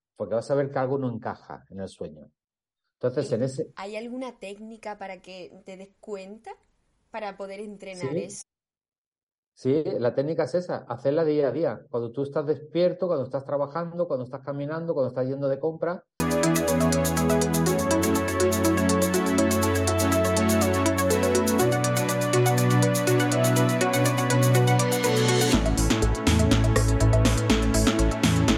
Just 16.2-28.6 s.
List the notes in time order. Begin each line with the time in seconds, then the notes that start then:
Already playing: E2 E3 B3 G#4 D5
16.31 closed hi-hat, shaker
16.43 E3 B3 E4 G#4, closed hi-hat
16.56 E5, closed hi-hat, shaker
16.68 B4 C#5, closed hi-hat, shaker
16.80 E3 B3 E4 G#4 E5, closed hi-hat, shaker
16.92 E3 B3 E4 B4 C#5, closed hi-hat
17.05 closed hi-hat, shaker
17.17 E4 G#4, closed hi-hat, shaker
17.30 E3 B3 E4 B4 E5, closed hi-hat, shaker
17.41 B4, closed hi-hat
17.54 E5, closed hi-hat, shaker
17.66 F#2 F#3 A3 C#4 E4 F#4 A4 C#5, closed hi-hat, shaker
17.79 closed hi-hat, shaker
17.91 E4, closed hi-hat
18.03 A3 C#4 E4 F#4 C#5, closed hi-hat, shaker
18.15 A4 C#5, closed hi-hat, shaker
18.28 C#5, closed hi-hat, shaker
18.40 A3 C#4 E4 F#4 C#5, closed hi-hat
18.52 closed hi-hat, shaker
18.64 E4 C#5, closed hi-hat, shaker
18.77 A3 C#4 E4 F#4 C#5, closed hi-hat, shaker
18.89 A4, closed hi-hat
19.02 C#5, closed hi-hat, shaker
19.14 A3 C#4 E4 F#4 E5, closed hi-hat, shaker
19.26 closed hi-hat, shaker
19.38 E4 C#5, closed hi-hat
19.51 C#5, closed hi-hat, shaker
19.62 A3 C#4 E4 F#4 A4 C#5, closed hi-hat, shaker
19.75 C#5, closed hi-hat, shaker
19.87 F#4 E5, closed hi-hat
19.99 A3 C#4 E4 F#4 C#5, closed hi-hat, shaker
20.12 E4, closed hi-hat, shaker
20.25 C#5, closed hi-hat, shaker
20.37 A3 C#4 E4 F#4 A4 C#5, closed hi-hat
20.49 C#5, closed hi-hat, shaker
20.61 F#4 C#5, closed hi-hat, shaker
20.74 A3 C#4 E4 F#4 C#5, closed hi-hat, shaker
20.86 E4, closed hi-hat
20.98 C#5, closed hi-hat, shaker
21.10 A3 C#4 E4 F#4 A4 B4 E5, closed hi-hat, shaker
21.23 C#5, closed hi-hat, shaker
21.35 F#4, closed hi-hat
21.47 closed hi-hat, shaker
21.59 B2 D4 F#4 B4 D5, closed hi-hat, shaker
21.72 F#5, closed hi-hat, shaker
21.84 D5, closed hi-hat
21.96 B2 D4 F#4 B4 F#5, closed hi-hat, shaker
22.09 B4 D5, closed hi-hat, shaker
22.21 closed hi-hat, shaker
22.33 B2 D4 F#4 B4, closed hi-hat
22.46 F#5, closed hi-hat, shaker
22.58 D5, closed hi-hat, shaker
22.70 B2 D4 F#4 B4 F#5, closed hi-hat, shaker
22.82 B4, closed hi-hat
22.95 closed hi-hat, shaker
23.07 B2 D4 F#4 C#5, closed hi-hat, shaker
23.20 F#5, closed hi-hat, shaker
23.32 D5 E5, closed hi-hat
23.44 F#5, closed hi-hat, shaker
23.56 B2 D4 F#4 B4, closed hi-hat, shaker
23.69 closed hi-hat, shaker
23.81 F#4 C#5, closed hi-hat
23.93 B2 D4 F#4 B4 F#5, closed hi-hat, shaker
24.05 D5, closed hi-hat, shaker
24.18 F#5, closed hi-hat, shaker
24.30 B2 D4 F#4 B4, closed hi-hat
24.43 closed hi-hat, shaker
24.54 F#4 B4, closed hi-hat, reverse cymbal, shaker
24.67 B2 D4 F#4 B4 F#5, closed hi-hat, shaker
24.79 D5, closed hi-hat
24.92 F#5, closed hi-hat, shaker
25.04 B2 D4 F#4 A4 B4 C#5, closed hi-hat, shaker
25.16 closed hi-hat, shaker
25.28 F#4, closed hi-hat
25.41 F#5, closed hi-hat, shaker
25.53 A1 A2 A3 C#4 E4 A4, snare, closed hi-hat, riser
25.66 E5, closed hi-hat
25.78 A1 C#5, open hi-hat
25.90 A2 C#4 E4 A4 E5, snare, closed hi-hat
26.02 A1 A4, closed hi-hat
26.15 closed hi-hat
26.27 E2 A2 C#4 E4 A4, snare, open hi-hat
26.39 E5, closed hi-hat
26.51 A1 C#5, snare, closed hi-hat
26.64 A2 C#4 E4 A4 E5, closed hi-hat
26.76 A1 A4, cross-stick, open hi-hat
26.88 closed hi-hat
27.00 A1 A2 C#4 E4 B4, closed hi-hat
27.13 A1 E5, closed hi-hat
27.25 A1 C#5, cross-stick, snare, open hi-hat
27.38 E5, closed hi-hat
27.50 A1 A2 C#4 E4 A4, snare, closed hi-hat
27.62 closed hi-hat
27.74 A1 E4, open hi-hat
27.87 A2 C#4 E4 A4 E5, snare, closed hi-hat
27.99 A1 C#5, closed hi-hat
28.11 E5, closed hi-hat
28.23 E2 A2 C#4 E4 A4, snare, open hi-hat
28.36 closed hi-hat
28.48 A1 E4, snare, closed hi-hat